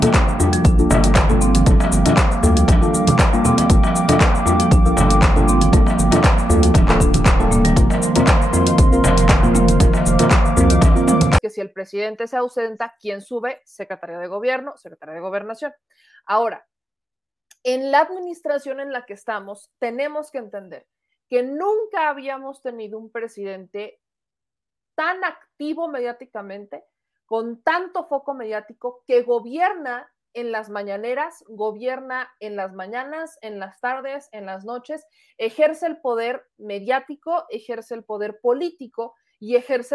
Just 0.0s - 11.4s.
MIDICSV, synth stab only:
0, 0, Header, 1, 2, 480
1, 0, Start_track
1, 0, Key_signature, -2, "minor"
1, 0, Tempo, 508475
1, 1575, Time_signature, 4, 2, 24, 8
1, 10746, End_track
2, 0, Start_track
2, 0, Title_t, "Synth stab"
2, 0, Program_c, 0, 62
2, 23, Note_on_c, 0, 69, 78
2, 24, Note_on_c, 0, 62, 69
2, 24, Note_on_c, 0, 65, 62
2, 25, Note_on_c, 0, 58, 69
2, 90, Note_off_c, 0, 58, 0
2, 90, Note_off_c, 0, 62, 0
2, 90, Note_off_c, 0, 65, 0
2, 90, Note_off_c, 0, 69, 0
2, 374, Note_on_c, 0, 62, 64
2, 374, Note_on_c, 0, 65, 60
2, 375, Note_on_c, 0, 58, 72
2, 375, Note_on_c, 0, 69, 76
2, 711, Note_off_c, 0, 62, 0
2, 712, Note_off_c, 0, 58, 0
2, 712, Note_off_c, 0, 65, 0
2, 712, Note_off_c, 0, 69, 0
2, 741, Note_on_c, 0, 58, 93
2, 741, Note_on_c, 0, 65, 82
2, 741, Note_on_c, 0, 69, 98
2, 742, Note_on_c, 0, 62, 83
2, 1191, Note_off_c, 0, 58, 0
2, 1191, Note_off_c, 0, 65, 0
2, 1191, Note_off_c, 0, 69, 0
2, 1192, Note_off_c, 0, 62, 0
2, 1219, Note_on_c, 0, 58, 90
2, 1220, Note_on_c, 0, 62, 85
2, 1220, Note_on_c, 0, 65, 82
2, 1220, Note_on_c, 0, 69, 105
2, 1546, Note_off_c, 0, 58, 0
2, 1546, Note_off_c, 0, 62, 0
2, 1547, Note_off_c, 0, 65, 0
2, 1547, Note_off_c, 0, 69, 0
2, 1573, Note_on_c, 0, 62, 80
2, 1573, Note_on_c, 0, 65, 77
2, 1573, Note_on_c, 0, 69, 92
2, 1575, Note_on_c, 0, 58, 87
2, 1650, Note_off_c, 0, 62, 0
2, 1650, Note_off_c, 0, 65, 0
2, 1650, Note_off_c, 0, 69, 0
2, 1651, Note_off_c, 0, 58, 0
2, 1941, Note_on_c, 0, 62, 67
2, 1942, Note_on_c, 0, 58, 73
2, 1942, Note_on_c, 0, 65, 63
2, 1943, Note_on_c, 0, 69, 81
2, 2009, Note_off_c, 0, 58, 0
2, 2009, Note_off_c, 0, 62, 0
2, 2009, Note_off_c, 0, 65, 0
2, 2010, Note_off_c, 0, 69, 0
2, 2291, Note_on_c, 0, 58, 66
2, 2291, Note_on_c, 0, 65, 62
2, 2292, Note_on_c, 0, 62, 64
2, 2292, Note_on_c, 0, 69, 75
2, 2630, Note_off_c, 0, 58, 0
2, 2630, Note_off_c, 0, 65, 0
2, 2631, Note_off_c, 0, 62, 0
2, 2631, Note_off_c, 0, 69, 0
2, 2659, Note_on_c, 0, 58, 91
2, 2660, Note_on_c, 0, 62, 83
2, 2660, Note_on_c, 0, 65, 84
2, 2660, Note_on_c, 0, 69, 101
2, 3110, Note_off_c, 0, 58, 0
2, 3110, Note_off_c, 0, 62, 0
2, 3111, Note_off_c, 0, 65, 0
2, 3111, Note_off_c, 0, 69, 0
2, 3141, Note_on_c, 0, 58, 88
2, 3141, Note_on_c, 0, 69, 99
2, 3142, Note_on_c, 0, 62, 83
2, 3143, Note_on_c, 0, 65, 83
2, 3467, Note_off_c, 0, 58, 0
2, 3467, Note_off_c, 0, 62, 0
2, 3467, Note_off_c, 0, 69, 0
2, 3468, Note_off_c, 0, 65, 0
2, 3493, Note_on_c, 0, 58, 86
2, 3493, Note_on_c, 0, 62, 79
2, 3493, Note_on_c, 0, 65, 80
2, 3493, Note_on_c, 0, 69, 98
2, 3570, Note_off_c, 0, 58, 0
2, 3570, Note_off_c, 0, 62, 0
2, 3570, Note_off_c, 0, 65, 0
2, 3570, Note_off_c, 0, 69, 0
2, 3860, Note_on_c, 0, 62, 70
2, 3860, Note_on_c, 0, 65, 67
2, 3860, Note_on_c, 0, 69, 80
2, 3861, Note_on_c, 0, 58, 73
2, 3928, Note_off_c, 0, 62, 0
2, 3928, Note_off_c, 0, 65, 0
2, 3928, Note_off_c, 0, 69, 0
2, 3929, Note_off_c, 0, 58, 0
2, 4212, Note_on_c, 0, 58, 71
2, 4212, Note_on_c, 0, 69, 78
2, 4213, Note_on_c, 0, 65, 65
2, 4214, Note_on_c, 0, 62, 63
2, 4550, Note_off_c, 0, 58, 0
2, 4551, Note_off_c, 0, 62, 0
2, 4551, Note_off_c, 0, 65, 0
2, 4551, Note_off_c, 0, 69, 0
2, 4579, Note_on_c, 0, 58, 94
2, 4579, Note_on_c, 0, 69, 97
2, 4580, Note_on_c, 0, 65, 88
2, 4581, Note_on_c, 0, 62, 87
2, 5030, Note_off_c, 0, 58, 0
2, 5030, Note_off_c, 0, 69, 0
2, 5031, Note_off_c, 0, 62, 0
2, 5031, Note_off_c, 0, 65, 0
2, 5057, Note_on_c, 0, 62, 82
2, 5058, Note_on_c, 0, 65, 85
2, 5058, Note_on_c, 0, 69, 96
2, 5059, Note_on_c, 0, 58, 87
2, 5385, Note_off_c, 0, 62, 0
2, 5385, Note_off_c, 0, 69, 0
2, 5386, Note_off_c, 0, 58, 0
2, 5386, Note_off_c, 0, 65, 0
2, 5409, Note_on_c, 0, 65, 79
2, 5410, Note_on_c, 0, 58, 88
2, 5410, Note_on_c, 0, 62, 82
2, 5410, Note_on_c, 0, 69, 94
2, 5488, Note_off_c, 0, 65, 0
2, 5489, Note_off_c, 0, 58, 0
2, 5489, Note_off_c, 0, 62, 0
2, 5489, Note_off_c, 0, 69, 0
2, 5775, Note_on_c, 0, 65, 67
2, 5776, Note_on_c, 0, 58, 71
2, 5776, Note_on_c, 0, 62, 63
2, 5777, Note_on_c, 0, 69, 77
2, 5846, Note_off_c, 0, 58, 0
2, 5846, Note_off_c, 0, 62, 0
2, 5846, Note_off_c, 0, 65, 0
2, 5846, Note_off_c, 0, 69, 0
2, 6128, Note_on_c, 0, 58, 73
2, 6128, Note_on_c, 0, 62, 63
2, 6129, Note_on_c, 0, 65, 65
2, 6129, Note_on_c, 0, 69, 73
2, 6468, Note_off_c, 0, 62, 0
2, 6469, Note_off_c, 0, 58, 0
2, 6469, Note_off_c, 0, 65, 0
2, 6469, Note_off_c, 0, 69, 0
2, 6500, Note_on_c, 0, 58, 92
2, 6500, Note_on_c, 0, 65, 80
2, 6500, Note_on_c, 0, 69, 100
2, 6501, Note_on_c, 0, 62, 82
2, 6951, Note_off_c, 0, 58, 0
2, 6951, Note_off_c, 0, 62, 0
2, 6951, Note_off_c, 0, 65, 0
2, 6951, Note_off_c, 0, 69, 0
2, 6976, Note_on_c, 0, 58, 88
2, 6976, Note_on_c, 0, 65, 77
2, 6977, Note_on_c, 0, 62, 84
2, 6977, Note_on_c, 0, 69, 100
2, 7304, Note_off_c, 0, 65, 0
2, 7305, Note_off_c, 0, 58, 0
2, 7305, Note_off_c, 0, 62, 0
2, 7305, Note_off_c, 0, 69, 0
2, 7332, Note_on_c, 0, 60, 80
2, 7333, Note_on_c, 0, 58, 92
2, 7333, Note_on_c, 0, 70, 103
2, 7335, Note_on_c, 0, 65, 81
2, 7410, Note_off_c, 0, 58, 0
2, 7410, Note_off_c, 0, 60, 0
2, 7410, Note_off_c, 0, 70, 0
2, 7411, Note_off_c, 0, 65, 0
2, 7699, Note_on_c, 0, 58, 71
2, 7699, Note_on_c, 0, 65, 67
2, 7699, Note_on_c, 0, 70, 80
2, 7700, Note_on_c, 0, 60, 66
2, 7768, Note_off_c, 0, 58, 0
2, 7768, Note_off_c, 0, 60, 0
2, 7768, Note_off_c, 0, 65, 0
2, 7768, Note_off_c, 0, 70, 0
2, 8051, Note_on_c, 0, 60, 63
2, 8051, Note_on_c, 0, 65, 64
2, 8051, Note_on_c, 0, 70, 81
2, 8052, Note_on_c, 0, 58, 68
2, 8390, Note_off_c, 0, 58, 0
2, 8390, Note_off_c, 0, 60, 0
2, 8390, Note_off_c, 0, 65, 0
2, 8390, Note_off_c, 0, 70, 0
2, 8420, Note_on_c, 0, 60, 84
2, 8420, Note_on_c, 0, 65, 85
2, 8421, Note_on_c, 0, 58, 88
2, 8421, Note_on_c, 0, 70, 102
2, 8870, Note_off_c, 0, 60, 0
2, 8871, Note_off_c, 0, 58, 0
2, 8871, Note_off_c, 0, 65, 0
2, 8871, Note_off_c, 0, 70, 0
2, 8899, Note_on_c, 0, 65, 86
2, 8899, Note_on_c, 0, 70, 95
2, 8900, Note_on_c, 0, 58, 92
2, 8901, Note_on_c, 0, 60, 88
2, 9226, Note_off_c, 0, 58, 0
2, 9226, Note_off_c, 0, 65, 0
2, 9226, Note_off_c, 0, 70, 0
2, 9227, Note_off_c, 0, 60, 0
2, 9255, Note_on_c, 0, 60, 82
2, 9255, Note_on_c, 0, 70, 96
2, 9257, Note_on_c, 0, 58, 87
2, 9257, Note_on_c, 0, 65, 82
2, 9331, Note_off_c, 0, 60, 0
2, 9331, Note_off_c, 0, 70, 0
2, 9332, Note_off_c, 0, 58, 0
2, 9332, Note_off_c, 0, 65, 0
2, 9624, Note_on_c, 0, 58, 72
2, 9624, Note_on_c, 0, 60, 65
2, 9624, Note_on_c, 0, 65, 65
2, 9625, Note_on_c, 0, 70, 82
2, 9690, Note_off_c, 0, 58, 0
2, 9690, Note_off_c, 0, 60, 0
2, 9690, Note_off_c, 0, 65, 0
2, 9691, Note_off_c, 0, 70, 0
2, 9972, Note_on_c, 0, 60, 66
2, 9972, Note_on_c, 0, 65, 62
2, 9972, Note_on_c, 0, 70, 78
2, 9973, Note_on_c, 0, 58, 70
2, 10310, Note_off_c, 0, 60, 0
2, 10310, Note_off_c, 0, 65, 0
2, 10311, Note_off_c, 0, 58, 0
2, 10311, Note_off_c, 0, 70, 0
2, 10339, Note_on_c, 0, 65, 83
2, 10340, Note_on_c, 0, 60, 87
2, 10341, Note_on_c, 0, 58, 87
2, 10341, Note_on_c, 0, 70, 107
2, 10746, Note_off_c, 0, 58, 0
2, 10746, Note_off_c, 0, 60, 0
2, 10746, Note_off_c, 0, 65, 0
2, 10746, Note_off_c, 0, 70, 0
2, 10746, End_track
0, 0, End_of_file